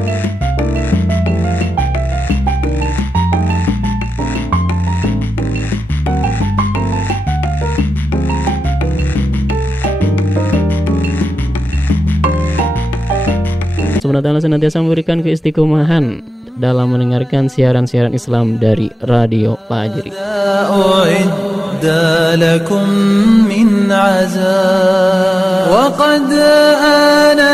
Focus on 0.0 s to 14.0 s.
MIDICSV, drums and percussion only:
0, 0, Header, 1, 2, 480
1, 0, Start_track
1, 0, Key_signature, -1, "major"
1, 0, Tempo, 342661
1, 1789, Time_signature, 4, 2, 24, 8
1, 5623, Key_signature, -2, "major"
1, 19613, End_track
2, 0, Start_track
2, 0, Title_t, "Drums"
2, 99, Note_on_c, 9, 63, 39
2, 107, Note_on_c, 9, 75, 68
2, 240, Note_off_c, 9, 63, 0
2, 247, Note_off_c, 9, 75, 0
2, 337, Note_on_c, 9, 63, 92
2, 338, Note_on_c, 9, 60, 58
2, 339, Note_on_c, 9, 73, 65
2, 477, Note_off_c, 9, 63, 0
2, 478, Note_off_c, 9, 60, 0
2, 479, Note_off_c, 9, 73, 0
2, 577, Note_on_c, 9, 73, 68
2, 579, Note_on_c, 9, 60, 34
2, 581, Note_on_c, 9, 63, 30
2, 717, Note_off_c, 9, 73, 0
2, 719, Note_off_c, 9, 60, 0
2, 721, Note_off_c, 9, 63, 0
2, 820, Note_on_c, 9, 63, 34
2, 821, Note_on_c, 9, 74, 68
2, 825, Note_on_c, 9, 60, 66
2, 960, Note_off_c, 9, 63, 0
2, 961, Note_off_c, 9, 74, 0
2, 966, Note_off_c, 9, 60, 0
2, 1061, Note_on_c, 9, 60, 35
2, 1062, Note_on_c, 9, 63, 36
2, 1063, Note_on_c, 9, 75, 59
2, 1201, Note_off_c, 9, 60, 0
2, 1202, Note_off_c, 9, 63, 0
2, 1203, Note_off_c, 9, 75, 0
2, 1293, Note_on_c, 9, 63, 84
2, 1294, Note_on_c, 9, 60, 32
2, 1294, Note_on_c, 9, 61, 82
2, 1310, Note_on_c, 9, 73, 68
2, 1433, Note_off_c, 9, 63, 0
2, 1434, Note_off_c, 9, 60, 0
2, 1434, Note_off_c, 9, 61, 0
2, 1450, Note_off_c, 9, 73, 0
2, 1531, Note_on_c, 9, 63, 83
2, 1534, Note_on_c, 9, 60, 33
2, 1540, Note_on_c, 9, 73, 78
2, 1671, Note_off_c, 9, 63, 0
2, 1674, Note_off_c, 9, 60, 0
2, 1681, Note_off_c, 9, 73, 0
2, 1768, Note_on_c, 9, 60, 58
2, 1773, Note_on_c, 9, 63, 36
2, 1776, Note_on_c, 9, 74, 66
2, 1785, Note_on_c, 9, 75, 62
2, 1908, Note_off_c, 9, 60, 0
2, 1913, Note_off_c, 9, 63, 0
2, 1916, Note_off_c, 9, 74, 0
2, 1925, Note_off_c, 9, 75, 0
2, 2020, Note_on_c, 9, 63, 36
2, 2160, Note_off_c, 9, 63, 0
2, 2252, Note_on_c, 9, 60, 52
2, 2256, Note_on_c, 9, 73, 68
2, 2260, Note_on_c, 9, 75, 67
2, 2262, Note_on_c, 9, 63, 61
2, 2392, Note_off_c, 9, 60, 0
2, 2396, Note_off_c, 9, 73, 0
2, 2400, Note_off_c, 9, 75, 0
2, 2402, Note_off_c, 9, 63, 0
2, 2493, Note_on_c, 9, 60, 35
2, 2498, Note_on_c, 9, 73, 73
2, 2505, Note_on_c, 9, 63, 33
2, 2633, Note_off_c, 9, 60, 0
2, 2639, Note_off_c, 9, 73, 0
2, 2645, Note_off_c, 9, 63, 0
2, 2726, Note_on_c, 9, 60, 67
2, 2742, Note_on_c, 9, 74, 71
2, 2745, Note_on_c, 9, 63, 35
2, 2866, Note_off_c, 9, 60, 0
2, 2883, Note_off_c, 9, 74, 0
2, 2885, Note_off_c, 9, 63, 0
2, 2973, Note_on_c, 9, 60, 37
2, 2984, Note_on_c, 9, 63, 36
2, 3113, Note_off_c, 9, 60, 0
2, 3124, Note_off_c, 9, 63, 0
2, 3216, Note_on_c, 9, 60, 33
2, 3216, Note_on_c, 9, 61, 75
2, 3218, Note_on_c, 9, 73, 71
2, 3228, Note_on_c, 9, 63, 80
2, 3229, Note_on_c, 9, 75, 68
2, 3356, Note_off_c, 9, 60, 0
2, 3356, Note_off_c, 9, 61, 0
2, 3359, Note_off_c, 9, 73, 0
2, 3368, Note_off_c, 9, 63, 0
2, 3369, Note_off_c, 9, 75, 0
2, 3448, Note_on_c, 9, 60, 33
2, 3467, Note_on_c, 9, 73, 70
2, 3588, Note_off_c, 9, 60, 0
2, 3607, Note_off_c, 9, 73, 0
2, 3691, Note_on_c, 9, 60, 67
2, 3704, Note_on_c, 9, 74, 73
2, 3707, Note_on_c, 9, 63, 35
2, 3831, Note_off_c, 9, 60, 0
2, 3844, Note_off_c, 9, 74, 0
2, 3847, Note_off_c, 9, 63, 0
2, 3944, Note_on_c, 9, 63, 37
2, 3951, Note_on_c, 9, 75, 68
2, 4084, Note_off_c, 9, 63, 0
2, 4091, Note_off_c, 9, 75, 0
2, 4178, Note_on_c, 9, 60, 58
2, 4183, Note_on_c, 9, 63, 94
2, 4184, Note_on_c, 9, 73, 68
2, 4319, Note_off_c, 9, 60, 0
2, 4323, Note_off_c, 9, 63, 0
2, 4324, Note_off_c, 9, 73, 0
2, 4419, Note_on_c, 9, 73, 73
2, 4420, Note_on_c, 9, 63, 34
2, 4426, Note_on_c, 9, 60, 36
2, 4559, Note_off_c, 9, 73, 0
2, 4560, Note_off_c, 9, 63, 0
2, 4566, Note_off_c, 9, 60, 0
2, 4664, Note_on_c, 9, 60, 66
2, 4665, Note_on_c, 9, 74, 67
2, 4670, Note_on_c, 9, 63, 37
2, 4804, Note_off_c, 9, 60, 0
2, 4805, Note_off_c, 9, 74, 0
2, 4810, Note_off_c, 9, 63, 0
2, 4905, Note_on_c, 9, 60, 36
2, 4905, Note_on_c, 9, 75, 67
2, 4906, Note_on_c, 9, 63, 36
2, 5045, Note_off_c, 9, 60, 0
2, 5046, Note_off_c, 9, 63, 0
2, 5046, Note_off_c, 9, 75, 0
2, 5139, Note_on_c, 9, 73, 68
2, 5146, Note_on_c, 9, 63, 80
2, 5149, Note_on_c, 9, 60, 32
2, 5149, Note_on_c, 9, 61, 83
2, 5279, Note_off_c, 9, 73, 0
2, 5286, Note_off_c, 9, 63, 0
2, 5289, Note_off_c, 9, 60, 0
2, 5289, Note_off_c, 9, 61, 0
2, 5377, Note_on_c, 9, 63, 84
2, 5381, Note_on_c, 9, 73, 66
2, 5390, Note_on_c, 9, 60, 35
2, 5517, Note_off_c, 9, 63, 0
2, 5521, Note_off_c, 9, 73, 0
2, 5530, Note_off_c, 9, 60, 0
2, 5621, Note_on_c, 9, 75, 58
2, 5623, Note_on_c, 9, 60, 57
2, 5625, Note_on_c, 9, 74, 69
2, 5761, Note_off_c, 9, 75, 0
2, 5763, Note_off_c, 9, 60, 0
2, 5765, Note_off_c, 9, 74, 0
2, 5864, Note_on_c, 9, 63, 34
2, 6004, Note_off_c, 9, 63, 0
2, 6097, Note_on_c, 9, 73, 75
2, 6097, Note_on_c, 9, 75, 63
2, 6098, Note_on_c, 9, 60, 50
2, 6106, Note_on_c, 9, 63, 60
2, 6237, Note_off_c, 9, 73, 0
2, 6237, Note_off_c, 9, 75, 0
2, 6238, Note_off_c, 9, 60, 0
2, 6246, Note_off_c, 9, 63, 0
2, 6338, Note_on_c, 9, 63, 32
2, 6339, Note_on_c, 9, 60, 36
2, 6342, Note_on_c, 9, 73, 75
2, 6478, Note_off_c, 9, 63, 0
2, 6480, Note_off_c, 9, 60, 0
2, 6482, Note_off_c, 9, 73, 0
2, 6576, Note_on_c, 9, 60, 68
2, 6581, Note_on_c, 9, 63, 35
2, 6589, Note_on_c, 9, 74, 70
2, 6716, Note_off_c, 9, 60, 0
2, 6721, Note_off_c, 9, 63, 0
2, 6729, Note_off_c, 9, 74, 0
2, 6818, Note_on_c, 9, 60, 34
2, 6819, Note_on_c, 9, 63, 35
2, 6958, Note_off_c, 9, 60, 0
2, 6959, Note_off_c, 9, 63, 0
2, 7045, Note_on_c, 9, 75, 61
2, 7052, Note_on_c, 9, 63, 78
2, 7058, Note_on_c, 9, 60, 31
2, 7058, Note_on_c, 9, 61, 77
2, 7068, Note_on_c, 9, 73, 66
2, 7185, Note_off_c, 9, 75, 0
2, 7193, Note_off_c, 9, 63, 0
2, 7199, Note_off_c, 9, 60, 0
2, 7199, Note_off_c, 9, 61, 0
2, 7208, Note_off_c, 9, 73, 0
2, 7303, Note_on_c, 9, 73, 64
2, 7304, Note_on_c, 9, 60, 36
2, 7443, Note_off_c, 9, 73, 0
2, 7444, Note_off_c, 9, 60, 0
2, 7532, Note_on_c, 9, 63, 35
2, 7535, Note_on_c, 9, 74, 70
2, 7537, Note_on_c, 9, 60, 58
2, 7672, Note_off_c, 9, 63, 0
2, 7676, Note_off_c, 9, 74, 0
2, 7677, Note_off_c, 9, 60, 0
2, 7774, Note_on_c, 9, 63, 34
2, 7783, Note_on_c, 9, 75, 71
2, 7914, Note_off_c, 9, 63, 0
2, 7923, Note_off_c, 9, 75, 0
2, 8011, Note_on_c, 9, 63, 85
2, 8015, Note_on_c, 9, 60, 50
2, 8021, Note_on_c, 9, 73, 67
2, 8151, Note_off_c, 9, 63, 0
2, 8155, Note_off_c, 9, 60, 0
2, 8161, Note_off_c, 9, 73, 0
2, 8254, Note_on_c, 9, 60, 33
2, 8258, Note_on_c, 9, 63, 34
2, 8266, Note_on_c, 9, 73, 68
2, 8394, Note_off_c, 9, 60, 0
2, 8398, Note_off_c, 9, 63, 0
2, 8406, Note_off_c, 9, 73, 0
2, 8492, Note_on_c, 9, 60, 70
2, 8500, Note_on_c, 9, 63, 31
2, 8501, Note_on_c, 9, 74, 68
2, 8632, Note_off_c, 9, 60, 0
2, 8640, Note_off_c, 9, 63, 0
2, 8641, Note_off_c, 9, 74, 0
2, 8732, Note_on_c, 9, 60, 36
2, 8739, Note_on_c, 9, 63, 33
2, 8739, Note_on_c, 9, 75, 60
2, 8872, Note_off_c, 9, 60, 0
2, 8879, Note_off_c, 9, 63, 0
2, 8879, Note_off_c, 9, 75, 0
2, 8967, Note_on_c, 9, 63, 76
2, 8971, Note_on_c, 9, 60, 33
2, 8971, Note_on_c, 9, 61, 77
2, 8977, Note_on_c, 9, 73, 67
2, 9107, Note_off_c, 9, 63, 0
2, 9111, Note_off_c, 9, 60, 0
2, 9111, Note_off_c, 9, 61, 0
2, 9117, Note_off_c, 9, 73, 0
2, 9211, Note_on_c, 9, 60, 35
2, 9212, Note_on_c, 9, 63, 83
2, 9222, Note_on_c, 9, 73, 73
2, 9351, Note_off_c, 9, 60, 0
2, 9352, Note_off_c, 9, 63, 0
2, 9363, Note_off_c, 9, 73, 0
2, 9454, Note_on_c, 9, 60, 58
2, 9456, Note_on_c, 9, 74, 74
2, 9464, Note_on_c, 9, 75, 61
2, 9595, Note_off_c, 9, 60, 0
2, 9596, Note_off_c, 9, 74, 0
2, 9604, Note_off_c, 9, 75, 0
2, 9693, Note_on_c, 9, 63, 34
2, 9833, Note_off_c, 9, 63, 0
2, 9934, Note_on_c, 9, 63, 58
2, 9943, Note_on_c, 9, 60, 55
2, 9944, Note_on_c, 9, 75, 65
2, 9946, Note_on_c, 9, 73, 71
2, 10075, Note_off_c, 9, 63, 0
2, 10083, Note_off_c, 9, 60, 0
2, 10084, Note_off_c, 9, 75, 0
2, 10086, Note_off_c, 9, 73, 0
2, 10175, Note_on_c, 9, 63, 30
2, 10180, Note_on_c, 9, 60, 31
2, 10182, Note_on_c, 9, 73, 69
2, 10315, Note_off_c, 9, 63, 0
2, 10320, Note_off_c, 9, 60, 0
2, 10322, Note_off_c, 9, 73, 0
2, 10413, Note_on_c, 9, 60, 66
2, 10420, Note_on_c, 9, 74, 72
2, 10422, Note_on_c, 9, 63, 36
2, 10553, Note_off_c, 9, 60, 0
2, 10560, Note_off_c, 9, 74, 0
2, 10562, Note_off_c, 9, 63, 0
2, 10659, Note_on_c, 9, 60, 35
2, 10663, Note_on_c, 9, 63, 36
2, 10799, Note_off_c, 9, 60, 0
2, 10803, Note_off_c, 9, 63, 0
2, 10899, Note_on_c, 9, 60, 30
2, 10899, Note_on_c, 9, 61, 78
2, 10901, Note_on_c, 9, 73, 64
2, 10903, Note_on_c, 9, 63, 82
2, 10904, Note_on_c, 9, 75, 63
2, 11039, Note_off_c, 9, 60, 0
2, 11039, Note_off_c, 9, 61, 0
2, 11042, Note_off_c, 9, 73, 0
2, 11043, Note_off_c, 9, 63, 0
2, 11044, Note_off_c, 9, 75, 0
2, 11143, Note_on_c, 9, 60, 35
2, 11151, Note_on_c, 9, 73, 70
2, 11283, Note_off_c, 9, 60, 0
2, 11291, Note_off_c, 9, 73, 0
2, 11378, Note_on_c, 9, 60, 62
2, 11382, Note_on_c, 9, 63, 37
2, 11392, Note_on_c, 9, 74, 73
2, 11519, Note_off_c, 9, 60, 0
2, 11522, Note_off_c, 9, 63, 0
2, 11533, Note_off_c, 9, 74, 0
2, 11621, Note_on_c, 9, 75, 64
2, 11634, Note_on_c, 9, 63, 36
2, 11761, Note_off_c, 9, 75, 0
2, 11774, Note_off_c, 9, 63, 0
2, 11864, Note_on_c, 9, 73, 70
2, 11868, Note_on_c, 9, 60, 54
2, 11868, Note_on_c, 9, 63, 94
2, 12004, Note_off_c, 9, 73, 0
2, 12008, Note_off_c, 9, 60, 0
2, 12008, Note_off_c, 9, 63, 0
2, 12101, Note_on_c, 9, 60, 33
2, 12110, Note_on_c, 9, 73, 69
2, 12116, Note_on_c, 9, 63, 31
2, 12241, Note_off_c, 9, 60, 0
2, 12250, Note_off_c, 9, 73, 0
2, 12256, Note_off_c, 9, 63, 0
2, 12342, Note_on_c, 9, 74, 67
2, 12344, Note_on_c, 9, 60, 70
2, 12350, Note_on_c, 9, 63, 31
2, 12482, Note_off_c, 9, 74, 0
2, 12484, Note_off_c, 9, 60, 0
2, 12490, Note_off_c, 9, 63, 0
2, 12581, Note_on_c, 9, 60, 32
2, 12594, Note_on_c, 9, 75, 61
2, 12598, Note_on_c, 9, 63, 39
2, 12722, Note_off_c, 9, 60, 0
2, 12734, Note_off_c, 9, 75, 0
2, 12738, Note_off_c, 9, 63, 0
2, 12823, Note_on_c, 9, 60, 31
2, 12823, Note_on_c, 9, 61, 70
2, 12829, Note_on_c, 9, 73, 67
2, 12834, Note_on_c, 9, 63, 83
2, 12963, Note_off_c, 9, 60, 0
2, 12963, Note_off_c, 9, 61, 0
2, 12969, Note_off_c, 9, 73, 0
2, 12974, Note_off_c, 9, 63, 0
2, 13068, Note_on_c, 9, 60, 35
2, 13068, Note_on_c, 9, 63, 85
2, 13077, Note_on_c, 9, 73, 68
2, 13208, Note_off_c, 9, 60, 0
2, 13208, Note_off_c, 9, 63, 0
2, 13218, Note_off_c, 9, 73, 0
2, 13297, Note_on_c, 9, 75, 61
2, 13307, Note_on_c, 9, 60, 62
2, 13311, Note_on_c, 9, 74, 74
2, 13437, Note_off_c, 9, 75, 0
2, 13447, Note_off_c, 9, 60, 0
2, 13451, Note_off_c, 9, 74, 0
2, 13549, Note_on_c, 9, 63, 36
2, 13689, Note_off_c, 9, 63, 0
2, 13782, Note_on_c, 9, 75, 64
2, 13785, Note_on_c, 9, 73, 71
2, 13788, Note_on_c, 9, 60, 56
2, 13795, Note_on_c, 9, 63, 59
2, 13922, Note_off_c, 9, 75, 0
2, 13925, Note_off_c, 9, 73, 0
2, 13928, Note_off_c, 9, 60, 0
2, 13935, Note_off_c, 9, 63, 0
2, 14020, Note_on_c, 9, 73, 74
2, 14023, Note_on_c, 9, 60, 35
2, 14032, Note_on_c, 9, 63, 32
2, 14160, Note_off_c, 9, 73, 0
2, 14163, Note_off_c, 9, 60, 0
2, 14172, Note_off_c, 9, 63, 0
2, 14259, Note_on_c, 9, 74, 65
2, 14263, Note_on_c, 9, 60, 64
2, 14266, Note_on_c, 9, 63, 33
2, 14399, Note_off_c, 9, 74, 0
2, 14403, Note_off_c, 9, 60, 0
2, 14406, Note_off_c, 9, 63, 0
2, 14507, Note_on_c, 9, 60, 35
2, 14509, Note_on_c, 9, 63, 34
2, 14647, Note_off_c, 9, 60, 0
2, 14649, Note_off_c, 9, 63, 0
2, 14743, Note_on_c, 9, 73, 69
2, 14744, Note_on_c, 9, 63, 89
2, 14747, Note_on_c, 9, 60, 33
2, 14747, Note_on_c, 9, 61, 76
2, 14753, Note_on_c, 9, 75, 61
2, 14883, Note_off_c, 9, 73, 0
2, 14884, Note_off_c, 9, 63, 0
2, 14887, Note_off_c, 9, 60, 0
2, 14887, Note_off_c, 9, 61, 0
2, 14893, Note_off_c, 9, 75, 0
2, 14982, Note_on_c, 9, 60, 32
2, 14984, Note_on_c, 9, 63, 68
2, 14991, Note_on_c, 9, 73, 72
2, 15122, Note_off_c, 9, 60, 0
2, 15124, Note_off_c, 9, 63, 0
2, 15131, Note_off_c, 9, 73, 0
2, 15218, Note_on_c, 9, 74, 69
2, 15227, Note_on_c, 9, 60, 64
2, 15229, Note_on_c, 9, 63, 36
2, 15358, Note_off_c, 9, 74, 0
2, 15367, Note_off_c, 9, 60, 0
2, 15369, Note_off_c, 9, 63, 0
2, 15468, Note_on_c, 9, 75, 73
2, 15469, Note_on_c, 9, 63, 39
2, 15608, Note_off_c, 9, 75, 0
2, 15609, Note_off_c, 9, 63, 0
2, 15703, Note_on_c, 9, 60, 56
2, 15703, Note_on_c, 9, 63, 95
2, 15708, Note_on_c, 9, 73, 73
2, 15843, Note_off_c, 9, 60, 0
2, 15843, Note_off_c, 9, 63, 0
2, 15849, Note_off_c, 9, 73, 0
2, 15945, Note_on_c, 9, 73, 79
2, 15947, Note_on_c, 9, 60, 35
2, 15949, Note_on_c, 9, 63, 33
2, 16085, Note_off_c, 9, 73, 0
2, 16087, Note_off_c, 9, 60, 0
2, 16089, Note_off_c, 9, 63, 0
2, 16184, Note_on_c, 9, 60, 68
2, 16187, Note_on_c, 9, 63, 34
2, 16189, Note_on_c, 9, 74, 69
2, 16324, Note_off_c, 9, 60, 0
2, 16327, Note_off_c, 9, 63, 0
2, 16329, Note_off_c, 9, 74, 0
2, 16426, Note_on_c, 9, 60, 37
2, 16428, Note_on_c, 9, 75, 62
2, 16430, Note_on_c, 9, 63, 35
2, 16566, Note_off_c, 9, 60, 0
2, 16569, Note_off_c, 9, 75, 0
2, 16570, Note_off_c, 9, 63, 0
2, 16666, Note_on_c, 9, 60, 32
2, 16666, Note_on_c, 9, 61, 70
2, 16666, Note_on_c, 9, 73, 67
2, 16671, Note_on_c, 9, 63, 80
2, 16806, Note_off_c, 9, 60, 0
2, 16806, Note_off_c, 9, 61, 0
2, 16806, Note_off_c, 9, 73, 0
2, 16811, Note_off_c, 9, 63, 0
2, 16901, Note_on_c, 9, 63, 84
2, 16905, Note_on_c, 9, 60, 34
2, 16914, Note_on_c, 9, 73, 72
2, 17041, Note_off_c, 9, 63, 0
2, 17045, Note_off_c, 9, 60, 0
2, 17054, Note_off_c, 9, 73, 0
2, 17145, Note_on_c, 9, 60, 66
2, 17146, Note_on_c, 9, 75, 65
2, 17151, Note_on_c, 9, 74, 71
2, 17285, Note_off_c, 9, 60, 0
2, 17286, Note_off_c, 9, 75, 0
2, 17291, Note_off_c, 9, 74, 0
2, 17390, Note_on_c, 9, 63, 38
2, 17530, Note_off_c, 9, 63, 0
2, 17628, Note_on_c, 9, 63, 62
2, 17629, Note_on_c, 9, 60, 54
2, 17633, Note_on_c, 9, 75, 64
2, 17637, Note_on_c, 9, 73, 68
2, 17768, Note_off_c, 9, 63, 0
2, 17769, Note_off_c, 9, 60, 0
2, 17773, Note_off_c, 9, 75, 0
2, 17777, Note_off_c, 9, 73, 0
2, 17868, Note_on_c, 9, 63, 33
2, 17871, Note_on_c, 9, 73, 72
2, 17874, Note_on_c, 9, 60, 34
2, 18008, Note_off_c, 9, 63, 0
2, 18011, Note_off_c, 9, 73, 0
2, 18014, Note_off_c, 9, 60, 0
2, 18112, Note_on_c, 9, 63, 33
2, 18114, Note_on_c, 9, 60, 72
2, 18115, Note_on_c, 9, 74, 70
2, 18252, Note_off_c, 9, 63, 0
2, 18254, Note_off_c, 9, 60, 0
2, 18256, Note_off_c, 9, 74, 0
2, 18344, Note_on_c, 9, 63, 36
2, 18355, Note_on_c, 9, 60, 36
2, 18484, Note_off_c, 9, 63, 0
2, 18495, Note_off_c, 9, 60, 0
2, 18579, Note_on_c, 9, 63, 81
2, 18592, Note_on_c, 9, 60, 34
2, 18592, Note_on_c, 9, 61, 72
2, 18597, Note_on_c, 9, 73, 72
2, 18598, Note_on_c, 9, 75, 69
2, 18719, Note_off_c, 9, 63, 0
2, 18732, Note_off_c, 9, 60, 0
2, 18732, Note_off_c, 9, 61, 0
2, 18737, Note_off_c, 9, 73, 0
2, 18739, Note_off_c, 9, 75, 0
2, 18837, Note_on_c, 9, 60, 34
2, 18843, Note_on_c, 9, 73, 75
2, 18977, Note_off_c, 9, 60, 0
2, 18983, Note_off_c, 9, 73, 0
2, 19067, Note_on_c, 9, 63, 37
2, 19071, Note_on_c, 9, 60, 62
2, 19078, Note_on_c, 9, 74, 76
2, 19207, Note_off_c, 9, 63, 0
2, 19211, Note_off_c, 9, 60, 0
2, 19218, Note_off_c, 9, 74, 0
2, 19308, Note_on_c, 9, 63, 39
2, 19313, Note_on_c, 9, 75, 69
2, 19448, Note_off_c, 9, 63, 0
2, 19453, Note_off_c, 9, 75, 0
2, 19549, Note_on_c, 9, 63, 92
2, 19554, Note_on_c, 9, 73, 73
2, 19558, Note_on_c, 9, 60, 54
2, 19613, Note_off_c, 9, 60, 0
2, 19613, Note_off_c, 9, 63, 0
2, 19613, Note_off_c, 9, 73, 0
2, 19613, End_track
0, 0, End_of_file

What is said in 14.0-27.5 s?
taala senantiasa memberikan keistiqomahan dalam mendengarkan siaran-siaran Islam dari Radio Fajri. أعد لكم من عزاء وقد آن